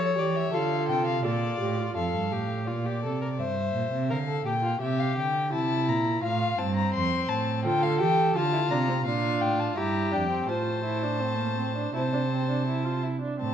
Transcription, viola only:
Already playing: A4
0.19 G4
0.54 F4
1.24 A4
1.61 G4
1.79 F4
7.64 F4
8.00 G4
8.35 F4
8.53 E4
8.71 D4
8.88 C4
9.06 D4
9.77 E4
10.12 D4
10.30 C4
10.48 F4
10.84 E4
11.03 D4
11.21 C4
11.39 A#3
11.58 C4
11.76 D4
11.94 E4
12.13 D4
12.31 C4
12.50 D4
12.67 E4
12.85 F4
13.03 E4
13.22 D4
13.40 C4

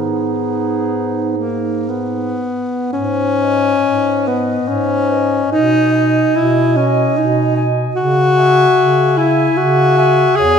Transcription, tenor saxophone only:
Already playing: B3
1.37 A#3
1.89 B3
2.93 C#4
4.27 B3
4.68 C#4
5.52 D#4
6.36 E4
6.76 C#4
7.17 D#4
7.95 F#4
9.17 E4
9.57 F#4
10.36 G#4

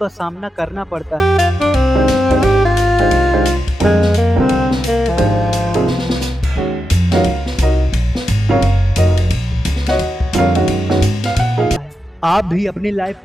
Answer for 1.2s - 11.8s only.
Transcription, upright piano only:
1.95 D#3 G#3 D4 G4 C5
2.30 D#3 G#3 D4 G4 C5
2.99 D#3 G#3 D4 G4 C5
3.33 D#3 G#3 D4 G4 C5
3.80 D3 G3 C4 F4 A#4
4.36 D3 G3 C4 F4 A#4
5.17 D#3 G#3 D4 G4 C5
5.75 C3 F3 A#3 D#4 G#4
6.57 D#3 G#3 C#4 F#4
7.12 D#3 G#3 C#4 F4 F#4 A#4 C#5 F5
7.62 D#4 F#4 A#4 D#5
8.49 C#3 F#3 C4 F4 A#4 C#5 F5
8.98 D#4 F#4 A#4 D#5
9.89 F#4 C#5 D#5 F#5
10.34 D3 G3 C4 F4 F5
10.38 F4 A#4 C#5
10.56 D#3 G#3 C#4 F#4
10.89 D#3 G#3 C#4 F#4
11.26 F5
11.35 F5
11.39 F#5
11.57 F3 A#3 D#4 G#4 F5

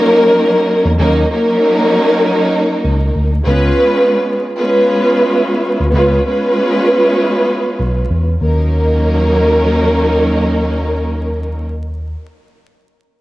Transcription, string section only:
Already playing: F#3 A#3 C#4 D#4 A#4
0.98 F#3 A#3 C#4 D#4 A#4
1.30 F#3 A#3 C#4 D#4 A#4
3.43 G#3 B3 C#4 F4 B4
4.56 G#3 B3 C#4 F4 B4
5.92 G#3 B3 C#4 F4 B4
6.24 G#3 B3 C#4 F4 B4
8.41 F#3 A#3 C#4 D#4 A#4

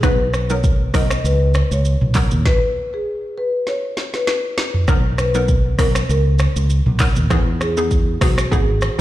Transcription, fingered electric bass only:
0.03 B1
0.94 B1
1.24 C#2
1.71 C#2
2.02 B1
2.32 D#2
4.88 B1
5.79 B1
6.09 C#2
6.56 C#2
6.87 B1
7.17 D#2
7.30 E2
8.21 B1
8.52 G#1

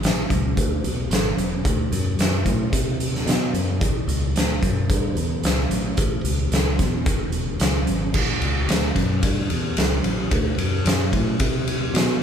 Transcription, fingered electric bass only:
0.03 A1
0.30 C#2
0.57 D2
0.84 B1
1.10 G#1
1.37 E1
1.65 D2
1.92 F#2
2.19 F#2
2.46 A2
2.73 C3
3.26 B2
3.53 F#2
3.81 A1
4.07 C#2
4.35 D2
4.63 F#2
4.90 G2
5.15 E2
5.43 C#2
5.70 A1
5.98 A1
6.24 C#2
6.52 C#2
6.79 E2
7.06 E1
7.60 C#2
7.88 G#1
8.14 A1
8.42 C#2
8.69 D2
8.96 F#2
9.23 G2
9.51 E2
9.78 C#2
10.04 A1
10.32 D2
10.58 F#2
10.86 F#2
11.13 A2
11.40 C3
11.94 B2

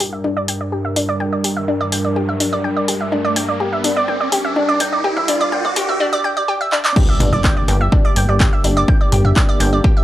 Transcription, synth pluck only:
0.00 G4
0.13 E5
0.24 D4
0.37 D5
0.48 G5
0.61 D5
0.72 G4
0.85 E5
0.96 D4
1.09 D5
1.20 G5
1.33 D5
1.44 G4
1.57 E5
1.68 D4
1.81 D5
1.92 G5
2.05 D5
2.16 G4
2.29 E5
2.40 D4
2.53 D5
2.64 G5
2.77 D5
2.88 G4
3.01 E5
3.12 D4
3.25 D5
3.36 G5
3.49 D5
3.60 G4
3.73 E5
3.84 D4
3.97 D5
4.08 G5
4.21 D5
4.32 G4
4.45 E5
4.56 D4
4.69 D5
4.80 G5
4.93 D5
5.04 G4
5.17 E5
5.28 D4
5.41 D5
5.52 G5
5.65 D5
5.76 G4
5.89 E5
6.00 D4
6.13 D5
6.24 G5
6.37 D5
6.48 G4
6.61 E5
6.72 D4
6.85 D5
6.96 G4
7.09 E5
7.20 D4
7.33 D5
7.44 G5
7.57 D5
7.68 G4
7.81 E5
7.92 D4
8.05 D5
8.16 G5
8.29 D5
8.40 G4
8.53 E5
8.64 D4
8.77 D5
8.88 G5
9.01 D5
9.12 G4
9.25 E5
9.36 D4
9.49 D5
9.60 G5
9.73 D5
9.84 G4
9.97 E5

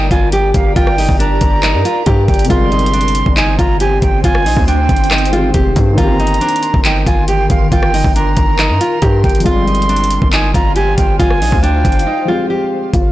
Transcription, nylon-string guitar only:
0.11 F4
0.33 G4
0.76 F4
0.98 D#4
1.19 D4
1.63 D#4
1.85 F4
2.06 G4
2.50 F4
2.72 D#4
2.93 D4
3.36 D#4
3.59 F4
3.81 G4
4.24 F4
4.46 D#4
4.68 D4
5.11 D#4
5.33 F4
5.54 G4
5.98 F4
6.20 D#4
6.41 D4
6.85 D#4
7.06 F4
7.28 G4
7.72 F4
7.94 D#4
8.16 D4
8.59 D#4
8.81 F4
9.02 G4
9.46 F4
9.67 D#4
9.89 D4
10.33 D#4
10.55 F4
10.76 G4
11.19 F4
11.42 D#4
11.63 D4
12.07 D#4
12.28 F4
12.50 G4
12.94 F4

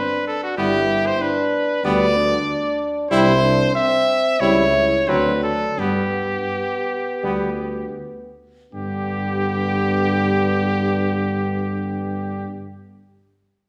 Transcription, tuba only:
0.58 G1
1.85 D2
3.11 C2
4.41 C#2
5.08 D2
5.78 G2
7.24 D2
8.74 G2

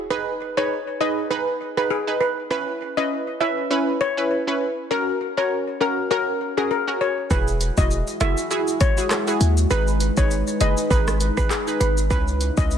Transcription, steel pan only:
0.10 B4
0.57 C#5
1.01 D#5
1.31 B4
1.77 B4
1.90 G#4
2.21 B4
2.51 B4
2.97 D#5
3.41 E5
4.01 C#5
4.91 A#4
5.37 C#5
5.81 A#4
6.11 A#4
6.58 G#4
6.71 A#4
7.01 C#5
7.31 B4
7.78 D#5
8.21 E5
8.81 C#5
9.71 B4
10.17 C#5
10.61 D#5
10.91 B4
11.37 B4
11.51 G#4
11.80 B4
12.10 B4
12.58 D#5

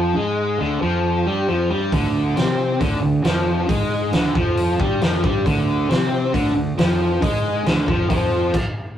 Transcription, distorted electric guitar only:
Already playing: F3
0.16 G#3
0.59 D3
0.82 F3
1.26 G3
1.48 F3
1.70 G3
1.92 D3
2.36 C4
2.80 D3
3.02 D3
3.25 F3
3.68 G#3
4.13 D3
4.35 F3
4.79 G3
5.01 F3
5.23 G3
5.45 D3
5.89 C4
6.33 D3
6.55 D3
6.78 F3
7.22 G#3
7.66 D3
7.89 F3
8.09 F3

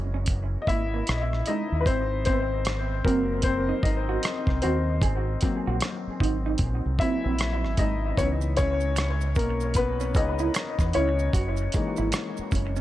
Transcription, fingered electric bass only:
Already playing: F#1
0.68 G#1
1.09 A#1
1.72 D#2
1.87 G#1
3.06 F#1
3.84 G#1
4.48 C2
4.64 D#2
5.03 G#1
5.67 A#1
6.07 muted fingered electric bass stroke
6.21 G#1
6.60 A#1
6.86 C2
7.25 A#1
7.65 G#1
7.79 G#1
8.19 C#2
9.37 B1
10.16 C#2
10.80 E2
10.96 C#2
11.35 F#1
11.99 G#1
12.39 muted fingered electric bass stroke
12.53 F#1

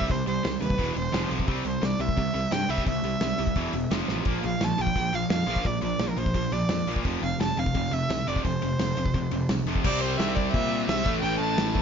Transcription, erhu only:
Already playing: E5
0.11 C5
0.27 C5
0.62 B4
0.96 C5
1.67 C5
1.85 D5
2.00 E5
2.53 G5
2.70 E5
2.88 E5
4.46 F5
4.64 A5
4.81 G5
5.15 F5
5.31 F5
5.66 D5
5.83 D5
6.10 A#4
6.18 C5
6.52 D5
7.23 F5
7.42 A5
7.59 F5
7.93 E5
8.28 D5
8.45 C5
9.85 D5
10.01 C5
10.18 E5
10.35 D5
10.52 E5
10.87 E5
11.21 G5
11.39 A5

